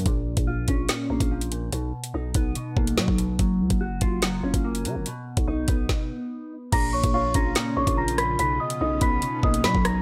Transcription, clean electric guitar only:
\new Staff \with { instrumentName = "Clean electric guitar" } { \clef bass \time 4/4 \key bes \phrygian \tempo 4 = 144 bes,4 f'8 des'8 bes,8 bes8 f8 bes,8 | b,4 dis'8 b8 b,8 ais8 fis8 b,8 | ges4 ges'8 f'8 ges8 des'8 bes8 ges8 | b,4 dis'8 b2~ b8 |
bes,4 f'8 des'8 bes,8 bes8 f8 bes,8 | b,4 dis'8 b8 b,8 ais8 fis8 b,8 | }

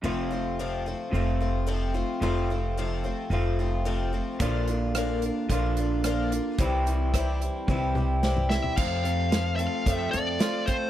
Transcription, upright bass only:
\new Staff \with { instrumentName = "Upright bass" } { \clef bass \time 4/4 \key f \major \tempo 4 = 110 f,,2 f,,2 | f,,2 f,,2 | bes,,2 bes,,2 | c,2 c,2 |
f,2 f,8 f,8 r4 | }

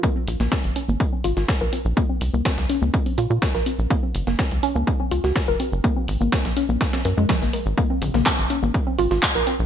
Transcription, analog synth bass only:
\new Staff \with { instrumentName = "Analog synth bass" } { \clef bass \time 4/4 \key ges \lydian \tempo 4 = 124 r8 bes,,16 bes,,16 r16 aes,,16 r16 aes,,16 r8 aes,,16 aes,,16 r16 bes,,16 r16 bes,,16 | r8 c,16 c,16 r16 des,16 r16 des,16 r8 bes,16 bes,16 r16 bes,,16 r16 bes,,16 | r8 ges,,16 ges,,16 r16 des,16 r16 des,16 r8 des,16 des,16 r16 ges,,16 r16 ges,,16 | r8 aes,,16 aes,,16 r16 bes,,16 r16 bes,,16 r8 ges,16 ges,16 r16 aes,,16 r16 aes,,16 |
r8 bes,,16 bes,,16 r16 aes,,16 r16 aes,,16 r8 aes,,16 aes,,16 r16 bes,,16 r16 bes,,16 | }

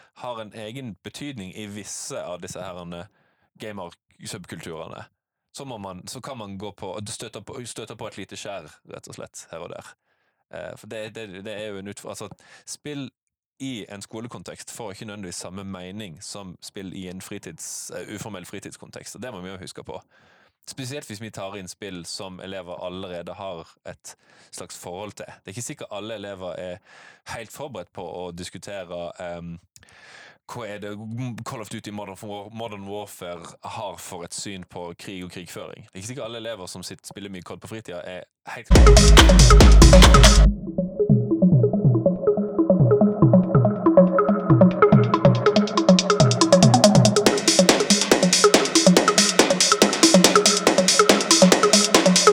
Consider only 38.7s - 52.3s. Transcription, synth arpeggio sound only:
\new Staff \with { instrumentName = "Synth arpeggio sound" } { \clef bass \time 4/4 \key fis \dorian \tempo 4 = 141 r16 gis'16 gis16 r16 e'16 fis16 r16 gis'16 gis16 r16 e'16 fis16 r16 gis'16 gis16 r16 | gis16 r16 e'16 fis16 r16 gis'16 gis16 r16 e'16 fis16 r16 gis'16 gis16 r16 e'16 fis16 | r16 gis'16 gis16 r16 e'16 fis16 r16 gis'16 gis16 r16 e'16 fis16 r16 gis'16 gis16 r16 | e'16 fis16 r16 gis'16 gis16 r16 e'16 fis16 r16 gis'16 gis16 r16 e'16 fis16 r16 gis'16 |
gis16 r16 e'16 fis16 r16 gis'16 gis16 r16 e'16 fis16 a16 b16 gis16 fis16 gis16 gis'16 | gis16 r16 e'16 fis16 r16 gis'16 gis16 r16 e'16 fis16 r16 gis'16 gis16 r16 e'16 fis16 | r16 gis'16 gis16 r16 e'16 fis16 r16 gis'16 gis16 r16 e'16 fis16 r16 gis'16 gis16 r16 | e'16 fis16 r16 gis'16 gis16 r16 e'16 fis16 r16 gis'16 gis16 r16 e'16 fis16 r16 gis'16 | }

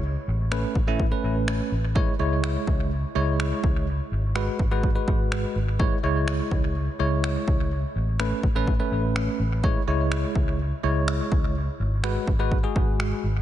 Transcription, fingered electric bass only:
\new Staff \with { instrumentName = "Fingered electric bass" } { \clef bass \time 4/4 \key cis \minor \tempo 4 = 125 cis,8 a,,4 a,,4 a,,4 a,,8~ | a,,8 cis,4 cis,4 cis,4 cis,8~ | cis,8 gis,,4 gis,,4 gis,,4 gis,,8~ | gis,,8 cis,4 cis,4 cis,4 cis,8~ |
cis,8 a,,4 a,,4 a,,4 a,,8~ | a,,8 cis,4 cis,4 cis,4 cis,8~ | cis,8 gis,,4 gis,,4 gis,,4 gis,,8 | }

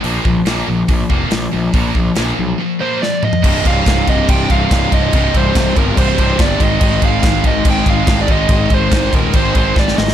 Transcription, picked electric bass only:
\new Staff \with { instrumentName = "Picked electric bass" } { \clef bass \time 4/4 \key c \minor \tempo 4 = 142 bes,,8 bes,,8 bes,,8 bes,,8 bes,,8 f,,8 bes,,8 bes,,8 | bes,,8 bes,,8 bes,,8 b,,8 r2 | c,,8 c,,8 c,,8 c,,8 c,,8 c,,8 c,,8 c,,8 | c,,8 c,,8 c,,8 g,,8 c,,8 c,,8 g,,8 aes,,8 |
aes,,8 aes,,8 aes,,8 aes,,8 aes,,8 aes,,8 aes,,8 aes,,8 | aes,,8 aes,,8 aes,,8 ees,,8 aes,,8 aes,,8 aes,,8 aes,,8 | }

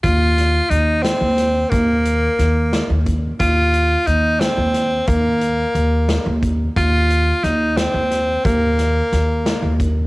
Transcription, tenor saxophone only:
\new Staff \with { instrumentName = "Tenor saxophone" } { \time 5/8 \key c \minor \tempo 4 = 89 f'4 ees'8 c'4 | bes2 r8 | f'4 ees'8 c'4 | bes2 r8 |
f'4 ees'8 c'4 | bes2 r8 | }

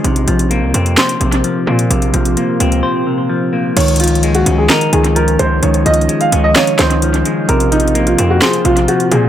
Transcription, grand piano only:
\new Staff \with { instrumentName = "Grand piano" } { \time 4/4 \key des \major \tempo 4 = 129 r1 | r1 | des''8 f'8. ges'8 aes'16 bes'8 aes'8 bes'8 c''8 | des''8 ees''8. f''8 ees''16 des''8 c''4. |
bes'8 ees'8. f'8 ges'16 aes'8 f'8 ges'8 aes'8 | }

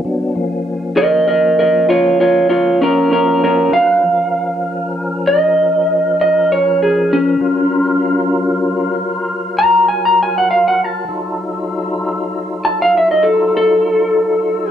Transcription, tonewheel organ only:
\new Staff \with { instrumentName = "Tonewheel organ" } { \time 12/8 \key bes \minor \tempo 4. = 65 <ges ces' d'>8 <f bes des'>1~ <f bes des'>4. | <ges d' ces''>8 <f des' bes'>1~ <f des' bes'>4. | <ges f' bes'>1. | <ges ees' f' a'>1. | }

